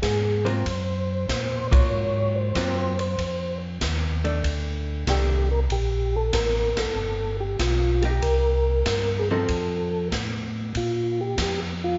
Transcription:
0.02 tonewheel organ G#2 G#4, kick, snare, hi-hat pedal, ride
0.45 hollow-body jazz guitar F#3 A#3 C4 F4, tonewheel organ C5, ride
0.65 tonewheel organ F#2, kick, ride
1.29 tonewheel organ A#2, kick, snare, hi-hat pedal, ride
1.71 hollow-body jazz guitar F#3 A#3 F4, tonewheel organ C#5, kick, ride
1.92 tonewheel organ G#2
2.36 tonewheel organ C5
2.55 tonewheel organ F#2, hollow-body jazz guitar F#3 A#3 C4 F4, kick, snare, hi-hat pedal, ride
2.99 tonewheel organ C5, ride
3.18 tonewheel organ F2, kick, ride
3.81 tonewheel organ D#2, kick, snare, hi-hat pedal, ride
4.24 hollow-body jazz guitar A3 D4, ride
4.43 tonewheel organ D2, kick, ride
5.07 tonewheel organ C2 G4, hollow-body jazz guitar D#3 A3 D4, kick, snare, hi-hat pedal, ride
5.51 tonewheel organ A#4
5.70 tonewheel organ A#1 G4, kick, ride
6.16 tonewheel organ A4
6.33 tonewheel organ A1 A#4, kick, snare, hi-hat pedal, ride
6.76 tonewheel organ A1 A4, snare, ride
6.95 tonewheel organ G1
7.40 tonewheel organ G4
7.59 tonewheel organ B1 F4, kick, snare, hi-hat pedal, ride
8.02 hollow-body jazz guitar A#3 D#4 G4, tonewheel organ G4, ride
8.22 tonewheel organ C2 A#4, kick, ride
8.85 tonewheel organ G2, kick, snare, hi-hat pedal, ride
9.19 tonewheel organ G#4
9.30 hollow-body jazz guitar F3 C4 D#4 A4, tonewheel organ A4
9.48 tonewheel organ F2, kick, ride
10.12 tonewheel organ A2, kick, snare, hi-hat pedal, ride
10.75 tonewheel organ A#2 F4, kick, ride
11.21 tonewheel organ G4
11.38 tonewheel organ F2, kick, snare, hi-hat pedal, ride
11.42 tonewheel organ G4
11.84 tonewheel organ F4

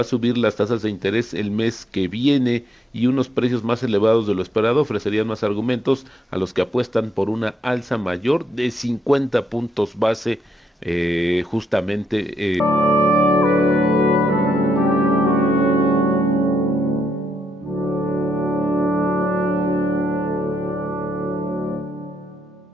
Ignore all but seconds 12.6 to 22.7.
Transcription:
Already playing: tuba D2, euphonium A2, trombone section F#3, french horn section D4, trumpet section D5
13.42 trumpet section B4
14.27 euphonium A2, trombone section G3, french horn section C#4, trumpet section A4
14.75 trumpet section G4
15.26 trumpet section F#4
17.60 tuba D2, euphonium A2, trombone section F#3, trumpet section D4, french horn section D4

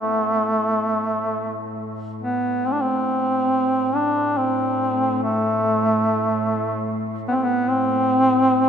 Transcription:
Already playing: cello section A2, duduk A3
2.22 duduk B3
2.66 cello section A2, duduk C4
2.72 duduk D4
2.81 duduk C4
3.96 duduk D4
4.37 duduk C4
5.23 duduk A3
7.28 duduk B3 C4
7.41 duduk B3
7.70 duduk C4

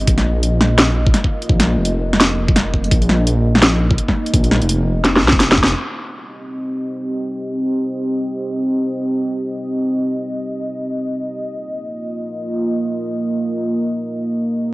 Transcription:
Already playing: analog synth pad D#5
0.07 detuned saw bass A#1, analog synth pad A#3 F4, kick, closed hi-hat
0.18 snare, closed hi-hat
0.43 closed hi-hat
0.61 snare
0.78 snare, closed hi-hat
1.07 kick
1.14 snare, closed hi-hat
1.24 kick
1.42 closed hi-hat
1.49 detuned saw bass A#1, kick
1.60 snare, closed hi-hat
1.78 detuned saw bass F1
1.85 closed hi-hat
2.13 snare
2.20 snare, closed hi-hat
2.48 kick
2.56 snare, closed hi-hat
2.74 kick
2.84 closed hi-hat
2.91 detuned saw bass A#1, analog synth pad D#4, kick, closed hi-hat
3.02 closed hi-hat
3.09 snare
3.27 closed hi-hat
3.55 snare
3.63 snare, closed hi-hat
3.91 kick
3.98 closed hi-hat
4.08 kick, snare
4.26 closed hi-hat
4.34 detuned saw bass A#1, kick, closed hi-hat
4.44 closed hi-hat
4.51 snare
4.62 detuned saw bass F1, closed hi-hat
4.69 closed hi-hat
5.05 snare, closed hi-hat
5.16 snare
5.22 detuned saw bass C2
5.28 snare
5.33 detuned saw bass F1, kick
5.40 snare, closed hi-hat
5.52 snare
5.58 kick
5.64 snare
5.68 closed hi-hat
5.76 analog synth pad C4 G4 D#5
11.44 analog synth pad A#3 F4
14.28 analog synth pad G4

